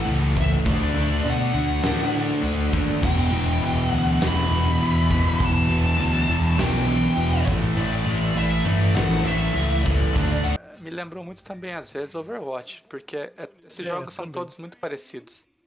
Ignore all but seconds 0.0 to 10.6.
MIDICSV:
0, 0, Header, 1, 6, 480
1, 0, Start_track
1, 0, Tempo, 593472
1, 539, Time_signature, 4, 2, 24, 8
1, 8542, End_track
2, 0, Start_track
2, 0, Title_t, "Lead electric guitar"
2, 0, Program_c, 0, 29
2, 329, Note_on_c, 0, 76, 83
2, 390, Note_off_c, 0, 76, 0
2, 578, Note_on_c, 0, 74, 97
2, 1048, Note_on_c, 0, 78, 100
2, 1051, Note_off_c, 0, 74, 0
2, 1718, Note_off_c, 0, 78, 0
2, 2467, Note_on_c, 0, 79, 100
2, 3114, Note_off_c, 0, 79, 0
2, 3114, Note_on_c, 0, 78, 100
2, 3447, Note_off_c, 0, 78, 0
2, 3456, Note_on_c, 0, 83, 105
2, 4407, Note_on_c, 0, 81, 105
2, 4421, Note_off_c, 0, 83, 0
2, 5316, Note_off_c, 0, 81, 0
2, 5343, Note_on_c, 0, 79, 80
2, 6025, Note_off_c, 0, 79, 0
2, 6290, Note_on_c, 0, 74, 105
2, 6771, Note_off_c, 0, 74, 0
2, 6774, Note_on_c, 0, 76, 97
2, 7006, Note_off_c, 0, 76, 0
2, 7009, Note_on_c, 0, 74, 88
2, 7235, Note_off_c, 0, 74, 0
2, 7238, Note_on_c, 0, 78, 117
2, 7479, Note_on_c, 0, 76, 101
2, 7494, Note_off_c, 0, 78, 0
2, 7944, Note_off_c, 0, 76, 0
2, 7948, Note_on_c, 0, 74, 95
2, 8439, Note_on_c, 0, 78, 106
2, 8459, Note_off_c, 0, 74, 0
2, 8542, Note_off_c, 0, 78, 0
2, 8542, End_track
3, 0, Start_track
3, 0, Title_t, "Distorted electric guitar"
3, 0, Program_c, 1, 30
3, 45, Note_on_c, 1, 45, 97
3, 47, Note_on_c, 1, 52, 87
3, 50, Note_on_c, 1, 57, 95
3, 281, Note_off_c, 1, 45, 0
3, 282, Note_off_c, 1, 52, 0
3, 287, Note_off_c, 1, 57, 0
3, 291, Note_on_c, 1, 45, 76
3, 291, Note_on_c, 1, 52, 84
3, 297, Note_on_c, 1, 57, 85
3, 520, Note_off_c, 1, 45, 0
3, 520, Note_off_c, 1, 52, 0
3, 523, Note_off_c, 1, 57, 0
3, 532, Note_on_c, 1, 50, 101
3, 534, Note_on_c, 1, 57, 96
3, 536, Note_on_c, 1, 62, 105
3, 760, Note_off_c, 1, 50, 0
3, 766, Note_off_c, 1, 57, 0
3, 768, Note_off_c, 1, 62, 0
3, 769, Note_on_c, 1, 50, 83
3, 775, Note_on_c, 1, 57, 84
3, 778, Note_on_c, 1, 62, 99
3, 999, Note_off_c, 1, 50, 0
3, 1003, Note_off_c, 1, 57, 0
3, 1006, Note_off_c, 1, 62, 0
3, 1009, Note_on_c, 1, 50, 83
3, 1012, Note_on_c, 1, 57, 88
3, 1015, Note_on_c, 1, 62, 93
3, 1242, Note_off_c, 1, 50, 0
3, 1247, Note_off_c, 1, 62, 0
3, 1249, Note_off_c, 1, 57, 0
3, 1251, Note_on_c, 1, 50, 100
3, 1257, Note_on_c, 1, 62, 88
3, 1258, Note_on_c, 1, 57, 97
3, 1472, Note_off_c, 1, 50, 0
3, 1473, Note_off_c, 1, 57, 0
3, 1480, Note_off_c, 1, 62, 0
3, 1482, Note_on_c, 1, 50, 84
3, 1483, Note_on_c, 1, 57, 94
3, 1490, Note_on_c, 1, 62, 112
3, 1718, Note_off_c, 1, 50, 0
3, 1718, Note_off_c, 1, 57, 0
3, 1727, Note_off_c, 1, 62, 0
3, 1728, Note_on_c, 1, 50, 84
3, 1728, Note_on_c, 1, 57, 81
3, 1736, Note_on_c, 1, 62, 87
3, 1945, Note_off_c, 1, 50, 0
3, 1947, Note_off_c, 1, 57, 0
3, 1953, Note_off_c, 1, 62, 0
3, 1955, Note_on_c, 1, 50, 76
3, 1957, Note_on_c, 1, 57, 89
3, 1963, Note_on_c, 1, 62, 90
3, 2183, Note_off_c, 1, 50, 0
3, 2186, Note_off_c, 1, 57, 0
3, 2190, Note_off_c, 1, 62, 0
3, 2193, Note_on_c, 1, 50, 82
3, 2196, Note_on_c, 1, 57, 90
3, 2200, Note_on_c, 1, 62, 86
3, 2429, Note_off_c, 1, 50, 0
3, 2430, Note_off_c, 1, 57, 0
3, 2432, Note_off_c, 1, 62, 0
3, 2432, Note_on_c, 1, 40, 96
3, 2437, Note_on_c, 1, 47, 104
3, 2438, Note_on_c, 1, 52, 108
3, 2673, Note_off_c, 1, 40, 0
3, 2676, Note_off_c, 1, 47, 0
3, 2676, Note_on_c, 1, 40, 83
3, 2682, Note_off_c, 1, 52, 0
3, 2685, Note_on_c, 1, 47, 81
3, 2685, Note_on_c, 1, 52, 88
3, 2917, Note_off_c, 1, 47, 0
3, 2922, Note_off_c, 1, 40, 0
3, 2925, Note_on_c, 1, 40, 86
3, 2927, Note_on_c, 1, 47, 90
3, 2928, Note_off_c, 1, 52, 0
3, 2931, Note_on_c, 1, 52, 90
3, 3159, Note_off_c, 1, 40, 0
3, 3165, Note_off_c, 1, 47, 0
3, 3169, Note_on_c, 1, 40, 96
3, 3171, Note_off_c, 1, 52, 0
3, 3174, Note_on_c, 1, 52, 99
3, 3175, Note_on_c, 1, 47, 88
3, 3390, Note_off_c, 1, 40, 0
3, 3398, Note_off_c, 1, 47, 0
3, 3400, Note_on_c, 1, 40, 89
3, 3403, Note_off_c, 1, 52, 0
3, 3406, Note_on_c, 1, 52, 100
3, 3408, Note_on_c, 1, 47, 110
3, 3635, Note_off_c, 1, 40, 0
3, 3635, Note_off_c, 1, 47, 0
3, 3643, Note_off_c, 1, 52, 0
3, 3645, Note_on_c, 1, 40, 84
3, 3645, Note_on_c, 1, 47, 96
3, 3647, Note_on_c, 1, 52, 100
3, 3882, Note_off_c, 1, 40, 0
3, 3884, Note_off_c, 1, 47, 0
3, 3892, Note_on_c, 1, 40, 87
3, 3893, Note_on_c, 1, 47, 90
3, 3897, Note_off_c, 1, 52, 0
3, 3900, Note_on_c, 1, 52, 106
3, 4119, Note_off_c, 1, 40, 0
3, 4125, Note_off_c, 1, 47, 0
3, 4129, Note_on_c, 1, 40, 86
3, 4132, Note_off_c, 1, 52, 0
3, 4135, Note_on_c, 1, 47, 88
3, 4135, Note_on_c, 1, 52, 97
3, 4356, Note_off_c, 1, 40, 0
3, 4360, Note_off_c, 1, 47, 0
3, 4366, Note_on_c, 1, 40, 98
3, 4368, Note_off_c, 1, 52, 0
3, 4370, Note_on_c, 1, 47, 105
3, 4371, Note_on_c, 1, 52, 109
3, 4587, Note_off_c, 1, 40, 0
3, 4594, Note_off_c, 1, 47, 0
3, 4596, Note_on_c, 1, 40, 81
3, 4602, Note_off_c, 1, 52, 0
3, 4604, Note_on_c, 1, 47, 92
3, 4606, Note_on_c, 1, 52, 79
3, 4823, Note_off_c, 1, 40, 0
3, 4825, Note_off_c, 1, 47, 0
3, 4832, Note_on_c, 1, 40, 91
3, 4835, Note_off_c, 1, 52, 0
3, 4835, Note_on_c, 1, 47, 91
3, 4838, Note_on_c, 1, 52, 96
3, 5059, Note_off_c, 1, 40, 0
3, 5067, Note_off_c, 1, 47, 0
3, 5069, Note_on_c, 1, 40, 101
3, 5075, Note_off_c, 1, 52, 0
3, 5077, Note_on_c, 1, 47, 101
3, 5078, Note_on_c, 1, 52, 107
3, 5296, Note_off_c, 1, 40, 0
3, 5302, Note_off_c, 1, 47, 0
3, 5304, Note_off_c, 1, 52, 0
3, 5306, Note_on_c, 1, 40, 102
3, 5312, Note_on_c, 1, 47, 108
3, 5313, Note_on_c, 1, 52, 97
3, 5539, Note_off_c, 1, 40, 0
3, 5540, Note_off_c, 1, 47, 0
3, 5542, Note_off_c, 1, 52, 0
3, 5548, Note_on_c, 1, 40, 89
3, 5550, Note_on_c, 1, 47, 79
3, 5552, Note_on_c, 1, 52, 90
3, 5780, Note_off_c, 1, 40, 0
3, 5782, Note_off_c, 1, 47, 0
3, 5782, Note_off_c, 1, 52, 0
3, 5789, Note_on_c, 1, 40, 92
3, 5791, Note_on_c, 1, 47, 85
3, 5792, Note_on_c, 1, 52, 97
3, 6021, Note_off_c, 1, 47, 0
3, 6022, Note_off_c, 1, 52, 0
3, 6024, Note_on_c, 1, 45, 98
3, 6026, Note_off_c, 1, 40, 0
3, 6032, Note_on_c, 1, 52, 108
3, 6034, Note_on_c, 1, 57, 97
3, 6257, Note_off_c, 1, 45, 0
3, 6258, Note_off_c, 1, 52, 0
3, 6263, Note_off_c, 1, 57, 0
3, 6266, Note_on_c, 1, 45, 94
3, 6268, Note_on_c, 1, 52, 115
3, 6272, Note_on_c, 1, 57, 108
3, 6501, Note_off_c, 1, 45, 0
3, 6503, Note_off_c, 1, 52, 0
3, 6505, Note_off_c, 1, 57, 0
3, 6511, Note_on_c, 1, 45, 89
3, 6512, Note_on_c, 1, 52, 87
3, 6515, Note_on_c, 1, 57, 99
3, 6741, Note_off_c, 1, 45, 0
3, 6743, Note_off_c, 1, 52, 0
3, 6749, Note_off_c, 1, 57, 0
3, 6751, Note_on_c, 1, 45, 98
3, 6753, Note_on_c, 1, 52, 89
3, 6759, Note_on_c, 1, 57, 97
3, 6978, Note_off_c, 1, 45, 0
3, 6982, Note_off_c, 1, 52, 0
3, 6988, Note_on_c, 1, 45, 99
3, 6989, Note_off_c, 1, 57, 0
3, 6991, Note_on_c, 1, 52, 96
3, 6998, Note_on_c, 1, 57, 93
3, 7234, Note_off_c, 1, 45, 0
3, 7238, Note_off_c, 1, 52, 0
3, 7243, Note_off_c, 1, 57, 0
3, 7244, Note_on_c, 1, 45, 96
3, 7248, Note_on_c, 1, 52, 94
3, 7253, Note_on_c, 1, 57, 100
3, 7464, Note_off_c, 1, 45, 0
3, 7470, Note_off_c, 1, 52, 0
3, 7474, Note_on_c, 1, 45, 84
3, 7477, Note_off_c, 1, 57, 0
3, 7480, Note_on_c, 1, 52, 89
3, 7486, Note_on_c, 1, 57, 96
3, 7702, Note_off_c, 1, 45, 0
3, 7709, Note_off_c, 1, 52, 0
3, 7711, Note_off_c, 1, 57, 0
3, 7711, Note_on_c, 1, 45, 81
3, 7718, Note_on_c, 1, 52, 89
3, 7721, Note_on_c, 1, 57, 98
3, 7952, Note_off_c, 1, 45, 0
3, 7955, Note_off_c, 1, 52, 0
3, 7958, Note_off_c, 1, 57, 0
3, 7962, Note_on_c, 1, 45, 76
3, 7964, Note_on_c, 1, 52, 91
3, 7967, Note_on_c, 1, 57, 86
3, 8190, Note_off_c, 1, 57, 0
3, 8195, Note_off_c, 1, 45, 0
3, 8197, Note_off_c, 1, 52, 0
3, 8199, Note_on_c, 1, 50, 106
3, 8200, Note_on_c, 1, 57, 107
3, 8203, Note_on_c, 1, 62, 112
3, 8434, Note_off_c, 1, 50, 0
3, 8434, Note_off_c, 1, 57, 0
3, 8441, Note_off_c, 1, 62, 0
3, 8444, Note_on_c, 1, 50, 85
3, 8444, Note_on_c, 1, 57, 88
3, 8451, Note_on_c, 1, 62, 101
3, 8542, Note_off_c, 1, 50, 0
3, 8542, Note_off_c, 1, 57, 0
3, 8542, Note_off_c, 1, 62, 0
3, 8542, End_track
4, 0, Start_track
4, 0, Title_t, "Distorted electric guitar"
4, 0, Program_c, 2, 30
4, 0, Note_on_c, 2, 45, 73
4, 0, Note_on_c, 2, 52, 84
4, 0, Note_on_c, 2, 57, 96
4, 277, Note_off_c, 2, 57, 0
4, 287, Note_off_c, 2, 52, 0
4, 296, Note_off_c, 2, 45, 0
4, 2473, Note_on_c, 2, 52, 108
4, 3430, Note_off_c, 2, 52, 0
4, 6075, Note_on_c, 2, 57, 110
4, 6986, Note_off_c, 2, 57, 0
4, 7027, Note_on_c, 2, 45, 73
4, 7968, Note_off_c, 2, 45, 0
4, 8542, End_track
5, 0, Start_track
5, 0, Title_t, "Picked electric bass"
5, 0, Program_c, 3, 34
5, 61, Note_on_c, 3, 37, 85
5, 422, Note_off_c, 3, 37, 0
5, 538, Note_on_c, 3, 38, 95
5, 719, Note_off_c, 3, 38, 0
5, 779, Note_on_c, 3, 38, 89
5, 959, Note_off_c, 3, 38, 0
5, 1014, Note_on_c, 3, 47, 86
5, 1196, Note_off_c, 3, 47, 0
5, 1252, Note_on_c, 3, 38, 93
5, 1434, Note_off_c, 3, 38, 0
5, 1498, Note_on_c, 3, 45, 112
5, 1859, Note_off_c, 3, 45, 0
5, 1969, Note_on_c, 3, 38, 80
5, 2152, Note_off_c, 3, 38, 0
5, 2211, Note_on_c, 3, 39, 94
5, 2393, Note_off_c, 3, 39, 0
5, 2458, Note_on_c, 3, 28, 89
5, 2637, Note_off_c, 3, 28, 0
5, 2701, Note_on_c, 3, 28, 96
5, 2879, Note_off_c, 3, 28, 0
5, 2931, Note_on_c, 3, 28, 96
5, 3113, Note_off_c, 3, 28, 0
5, 3171, Note_on_c, 3, 38, 90
5, 3353, Note_off_c, 3, 38, 0
5, 3408, Note_on_c, 3, 28, 102
5, 3590, Note_off_c, 3, 28, 0
5, 3652, Note_on_c, 3, 28, 83
5, 3833, Note_off_c, 3, 28, 0
5, 3903, Note_on_c, 3, 40, 89
5, 4261, Note_off_c, 3, 40, 0
5, 4371, Note_on_c, 3, 28, 94
5, 4552, Note_off_c, 3, 28, 0
5, 4609, Note_on_c, 3, 28, 89
5, 4791, Note_off_c, 3, 28, 0
5, 4844, Note_on_c, 3, 38, 96
5, 5028, Note_off_c, 3, 38, 0
5, 5089, Note_on_c, 3, 28, 91
5, 5271, Note_off_c, 3, 28, 0
5, 5324, Note_on_c, 3, 35, 113
5, 5689, Note_off_c, 3, 35, 0
5, 5805, Note_on_c, 3, 28, 88
5, 5989, Note_off_c, 3, 28, 0
5, 6047, Note_on_c, 3, 33, 96
5, 6230, Note_off_c, 3, 33, 0
5, 6287, Note_on_c, 3, 33, 96
5, 6470, Note_off_c, 3, 33, 0
5, 6528, Note_on_c, 3, 33, 96
5, 6711, Note_off_c, 3, 33, 0
5, 6762, Note_on_c, 3, 33, 105
5, 6948, Note_off_c, 3, 33, 0
5, 7000, Note_on_c, 3, 31, 89
5, 7187, Note_off_c, 3, 31, 0
5, 7254, Note_on_c, 3, 33, 109
5, 7435, Note_off_c, 3, 33, 0
5, 7484, Note_on_c, 3, 33, 89
5, 7670, Note_off_c, 3, 33, 0
5, 7724, Note_on_c, 3, 37, 89
5, 8092, Note_off_c, 3, 37, 0
5, 8219, Note_on_c, 3, 38, 95
5, 8400, Note_off_c, 3, 38, 0
5, 8460, Note_on_c, 3, 38, 94
5, 8542, Note_off_c, 3, 38, 0
5, 8542, End_track
6, 0, Start_track
6, 0, Title_t, "Drums"
6, 53, Note_on_c, 9, 46, 62
6, 134, Note_off_c, 9, 46, 0
6, 297, Note_on_c, 9, 36, 75
6, 298, Note_on_c, 9, 38, 31
6, 378, Note_off_c, 9, 36, 0
6, 379, Note_off_c, 9, 38, 0
6, 526, Note_on_c, 9, 46, 65
6, 534, Note_on_c, 9, 36, 116
6, 607, Note_off_c, 9, 46, 0
6, 615, Note_off_c, 9, 36, 0
6, 1012, Note_on_c, 9, 46, 62
6, 1093, Note_off_c, 9, 46, 0
6, 1483, Note_on_c, 9, 46, 66
6, 1485, Note_on_c, 9, 38, 105
6, 1564, Note_off_c, 9, 46, 0
6, 1566, Note_off_c, 9, 38, 0
6, 1967, Note_on_c, 9, 46, 66
6, 2048, Note_off_c, 9, 46, 0
6, 2210, Note_on_c, 9, 38, 34
6, 2211, Note_on_c, 9, 36, 80
6, 2291, Note_off_c, 9, 38, 0
6, 2292, Note_off_c, 9, 36, 0
6, 2451, Note_on_c, 9, 49, 98
6, 2452, Note_on_c, 9, 36, 112
6, 2532, Note_off_c, 9, 49, 0
6, 2533, Note_off_c, 9, 36, 0
6, 2928, Note_on_c, 9, 46, 69
6, 3009, Note_off_c, 9, 46, 0
6, 3411, Note_on_c, 9, 46, 66
6, 3414, Note_on_c, 9, 38, 110
6, 3492, Note_off_c, 9, 46, 0
6, 3495, Note_off_c, 9, 38, 0
6, 3891, Note_on_c, 9, 46, 57
6, 3972, Note_off_c, 9, 46, 0
6, 4130, Note_on_c, 9, 36, 77
6, 4130, Note_on_c, 9, 38, 33
6, 4211, Note_off_c, 9, 36, 0
6, 4211, Note_off_c, 9, 38, 0
6, 4368, Note_on_c, 9, 46, 60
6, 4370, Note_on_c, 9, 36, 113
6, 4449, Note_off_c, 9, 46, 0
6, 4451, Note_off_c, 9, 36, 0
6, 4848, Note_on_c, 9, 46, 62
6, 4928, Note_off_c, 9, 46, 0
6, 5329, Note_on_c, 9, 46, 58
6, 5332, Note_on_c, 9, 38, 109
6, 5410, Note_off_c, 9, 46, 0
6, 5413, Note_off_c, 9, 38, 0
6, 5804, Note_on_c, 9, 46, 68
6, 5885, Note_off_c, 9, 46, 0
6, 6046, Note_on_c, 9, 36, 95
6, 6048, Note_on_c, 9, 38, 29
6, 6127, Note_off_c, 9, 36, 0
6, 6129, Note_off_c, 9, 38, 0
6, 6281, Note_on_c, 9, 46, 66
6, 6362, Note_off_c, 9, 46, 0
6, 6771, Note_on_c, 9, 46, 69
6, 6852, Note_off_c, 9, 46, 0
6, 7252, Note_on_c, 9, 46, 64
6, 7254, Note_on_c, 9, 38, 109
6, 7332, Note_off_c, 9, 46, 0
6, 7335, Note_off_c, 9, 38, 0
6, 7736, Note_on_c, 9, 46, 62
6, 7817, Note_off_c, 9, 46, 0
6, 7975, Note_on_c, 9, 36, 73
6, 7976, Note_on_c, 9, 38, 32
6, 8056, Note_off_c, 9, 36, 0
6, 8057, Note_off_c, 9, 38, 0
6, 8216, Note_on_c, 9, 36, 116
6, 8218, Note_on_c, 9, 46, 69
6, 8297, Note_off_c, 9, 36, 0
6, 8299, Note_off_c, 9, 46, 0
6, 8542, End_track
0, 0, End_of_file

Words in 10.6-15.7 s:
me lembrou muito também, às vezes, Overwatch, porque é, esses é, jogos são também. todos muito parecidos.